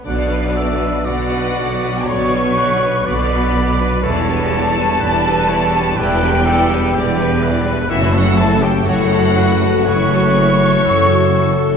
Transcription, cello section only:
X:1
M:4/4
L:1/8
Q:1/4=62
K:Bm
V:1 name="Cello section" clef=bass
B,,2 B,,2 B,,2 B,,2 | E,,2 E,,2 E,,2 E,,2 | F,,2 F,,2 F,,2 F,,2 |]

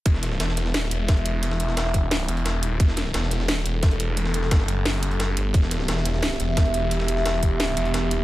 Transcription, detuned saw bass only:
X:1
M:4/4
L:1/8
Q:1/4=175
K:Em
V:1 name="Detuned saw bass" clef=bass
E,,,2 E,,,3 E,,,3- | E,,,2 E,,,3 E,,,3 | E,,,2 E,,,3 E,,,3- | E,,,2 F,,,4- F,,, G,,, |
E,,,2 E,,,3 E,,,3- | E,,,2 E,,,3 E,,,3 |]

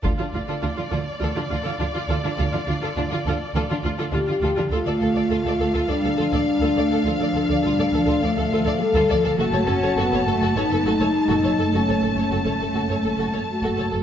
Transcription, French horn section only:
X:1
M:4/4
L:1/8
Q:1/4=103
K:Dphr
V:1 name="French horn section"
z8 | z6 G2 | F4 D4 | D4 A,2 A2 |
^F4 E4 | ^C6 ^F2 |]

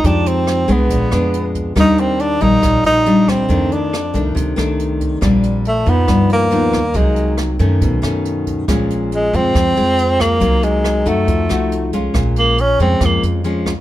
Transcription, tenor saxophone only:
X:1
M:4/4
L:1/8
Q:1/4=139
K:Fphr
V:1 name="Tenor saxophone"
=D C2 _C4 z | E C =D E2 E2 C- | C =D3 z4 | z2 =A, _C2 ^A,3 |
A,2 z6 | z2 A, C4 B,- | B, A,2 =A,4 z | z B, D C B, z3 |]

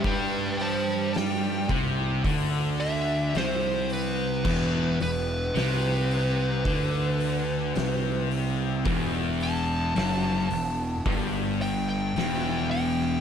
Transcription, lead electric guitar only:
X:1
M:4/4
L:1/16
Q:1/4=54
K:Em
V:1 name="Lead electric guitar"
[Bg]2 [ca]2 g2 z4 e2 c2 B2- | B2 B12 z2 | z2 a8 g g3 g2 |]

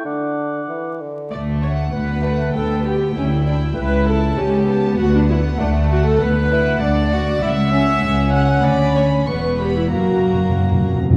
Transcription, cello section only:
X:1
M:2/4
L:1/8
Q:1/4=98
K:D
V:1 name="Cello section" clef=bass
z4 | D,,2 D,,2 | D,,2 D,,2 | C,,2 C,,2 |
D,,2 D,,2 | [K:F#phr] D,,2 D,,2 | C,,2 C,,2 | D,,2 E,,2 |
F,,3 z |]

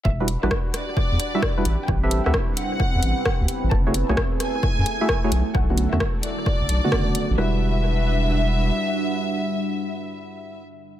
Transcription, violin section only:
X:1
M:4/4
L:1/16
Q:"Swing 16ths" 1/4=131
K:Em
V:1 name="Violin section"
e2 z d2 z d8- d z | g2 z f2 z f8- f z | a2 z ^g2 z g8- g z | f2 z e2 z d8- d z |
e16- | e16 |]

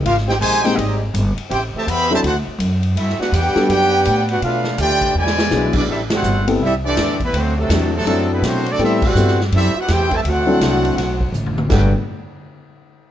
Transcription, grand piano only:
X:1
M:4/4
L:1/8
Q:"Swing" 1/4=165
K:G
V:1 name="Grand piano"
z3 [_A,_B,C_EG] z4 | z3 [F,CDEA] z4 | z3 [G,B,DFA] z4 | z6 [F,B,DE^G]2 |
z3 [G,B,CEA] z4 | z2 [F,CDEA] z [F,CDEA]3 z | [G,B,CEA] z [G,B,CEA] z4 z | z [F,CDEA]3 z4 |
[G,B,DFA] z6 z |]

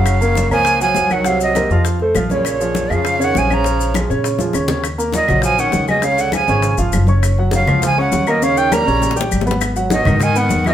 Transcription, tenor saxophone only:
X:1
M:4/4
L:1/8
Q:1/4=201
K:Bbm
V:1 name="Tenor saxophone" clef=bass
D,3 F,2 F,2 E, | C, C,3 z3 B,,- | B,,3 D,2 E, F, F,- | F,2 z6 |
[K:Ebm] z2 B,,2 F, E,2 C, | D, =D, F,3 z3 | z2 D,2 F, D,2 C, | D, E, =G,3 z3 |
z2 C,2 E, E,2 C, |]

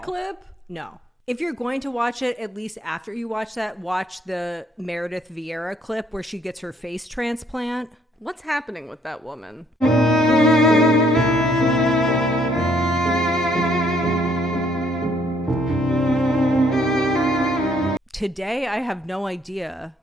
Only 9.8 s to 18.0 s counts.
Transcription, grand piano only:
X:1
M:6/8
L:1/16
Q:3/8=45
K:Fm
V:1 name="Grand piano"
B,,2 [B,D]2 [A,B,D]2 C,,2 [B,C]2 [G,B,C]2 | F,,2 [A,C]2 [F,A,C]2 [F,A,C]2 [A,C]2 [F,A,C]2 | [K:Cm] C,, G,, G, C E C E C E C G, G,, |]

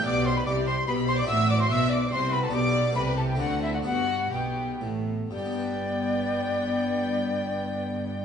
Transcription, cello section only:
X:1
M:3/4
L:1/8
Q:1/4=129
K:G
V:1 name="Cello section" clef=bass
B,,2 C,2 B,,2 | A,,2 B,,2 C,2 | B,,2 C,2 D,2 | G,,2 B,,2 A,,2 |
G,,6- | G,,6 |]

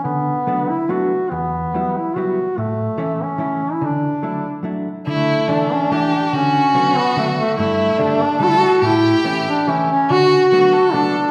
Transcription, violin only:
X:1
M:3/4
L:1/8
Q:1/4=143
K:D
V:1 name="Violin"
z6 | z6 | z6 | z6 |
E2 D2 G2 | F6 | E2 D2 A2 | G4- G z |
F2 F A3 |]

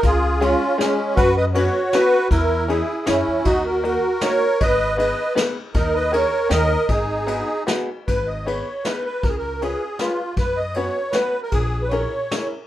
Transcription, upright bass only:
X:1
M:3/4
L:1/8
Q:"Swing" 1/4=157
K:G#m
V:1 name="Upright bass" clef=bass
C,,4 z2 | F,,4 z2 | E,,4 F,, E,, | D,,4 z2 |
G,,,4 z2 | D,,4 D,,2 | G,,,4 z2 | G,,,4 z2 |
C,,4 z2 | F,,4 z2 | A,,,4 z2 |]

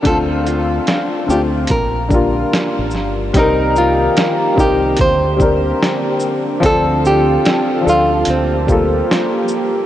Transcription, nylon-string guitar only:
X:1
M:4/4
L:1/8
Q:"Swing 16ths" 1/4=73
K:Bb
V:1 name="Nylon-string guitar"
A F2 G B3 z | E F2 G c2 z2 | A G2 F C2 z2 |]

